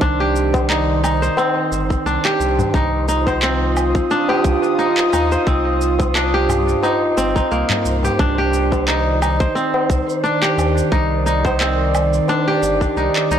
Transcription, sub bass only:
0.01 C2
1.71 G1
2.05 C2
2.40 C2
2.74 C2
4.44 C2
5.13 D#2
5.47 C2
7.17 G1
7.51 C2
7.85 C2
8.19 C2
9.89 C2
10.57 D#2
10.92 C2
12.62 G1
12.96 C2
13.31 C2

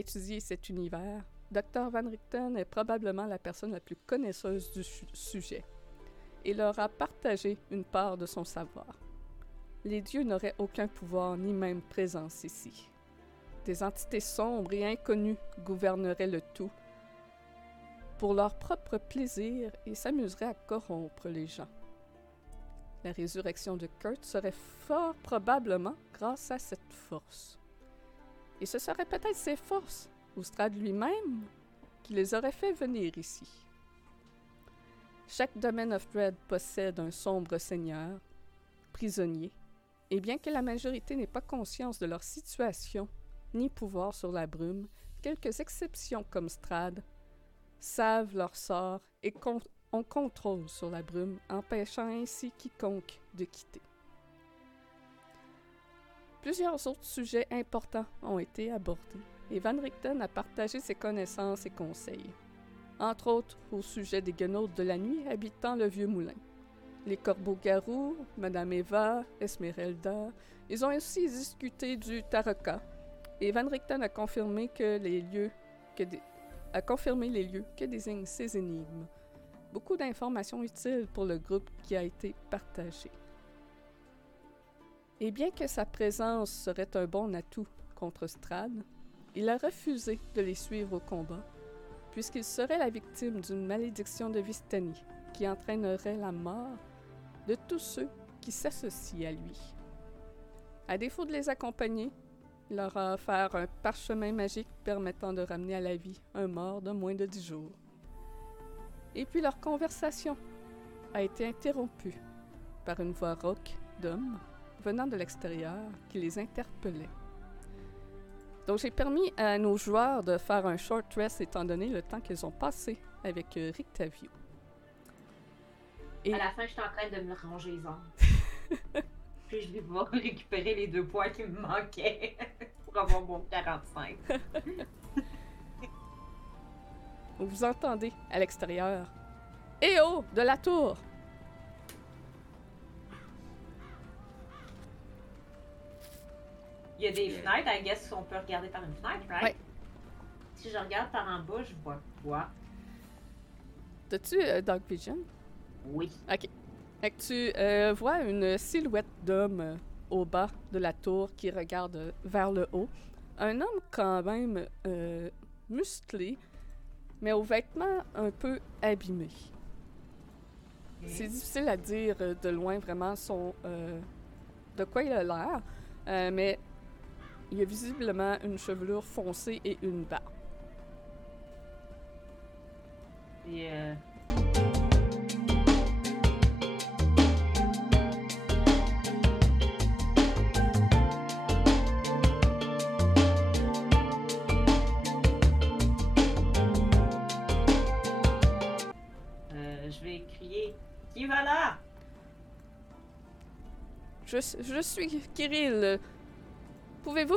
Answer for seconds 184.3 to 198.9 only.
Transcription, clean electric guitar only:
Already playing: D4 A4 A#4 C5
184.55 G4 G#4 A#4 C5
185.30 muted clean electric guitar stroke
185.49 G4 G#4 A#4 C5
186.24 G4 G#4 A#4 C5
186.62 G4 G#4 A#4 C5
186.99 muted clean electric guitar stroke
187.17 G4 G#4 A#4 C5
187.92 G4 G#4 A#4 D#5
188.30 muted clean electric guitar stroke
188.49 G4 G#4 A#4 D#5
189.24 G4 G#4 A#4 D#5
189.61 G4 G#4 A#4 C5
189.99 muted clean electric guitar stroke
190.16 G4 G#4 A#4 C5
190.92 D4 A4 A#4 C5
191.29 muted clean electric guitar stroke
191.49 D4 A4 A#4 D5
192.23 D4 A4 A#4 C5
192.61 D4 A4 A#4 D5
192.99 muted clean electric guitar stroke
193.17 D4 A4 A#4 C5
193.92 D4 A4 A#4 D5
194.29 muted clean electric guitar stroke
194.49 D4 A4 A#4 D5
195.24 D4 A4 A#4 C5
195.61 D4 A4 A#4 C5
195.99 muted clean electric guitar stroke
196.16 D4 A4 A#4 C5
196.54 G4 G#4 A#4 C5
197.30 muted clean electric guitar stroke
197.49 G4 G#4 A#4 C5
198.24 G4 G#4 A#4 C5
198.61 G4 G#4 A#4 C5

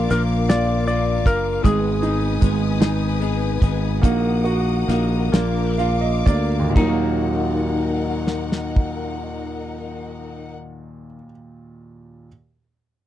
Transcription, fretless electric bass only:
0.11 A#1
1.26 F#1
1.64 G#1
2.42 G#1
3.62 G#1
4.03 A#1
4.89 A#1
5.33 A#1
6.26 D2
6.76 D#2

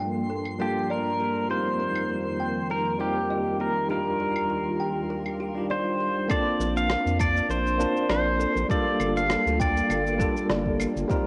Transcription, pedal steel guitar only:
0.62 G4
0.91 A#4
1.51 C5
2.71 A#4
3.01 G4
3.61 A#4
3.91 A#4
5.71 C5
6.31 D5
6.77 F5
7.21 D5
7.51 C5
8.11 C5
8.71 D5
9.17 F5
9.62 D5

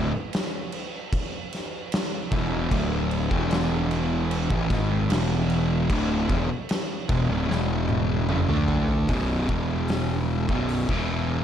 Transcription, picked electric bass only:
Already playing: D1
2.32 E1
2.71 D1
3.31 E1
4.50 A1
4.70 G#1
5.09 E1
5.89 D1
6.29 E1
7.09 E1
7.29 D1
7.49 E1
8.28 F#1
8.49 D2
9.09 B0
9.49 E1
10.49 B0
10.89 E1

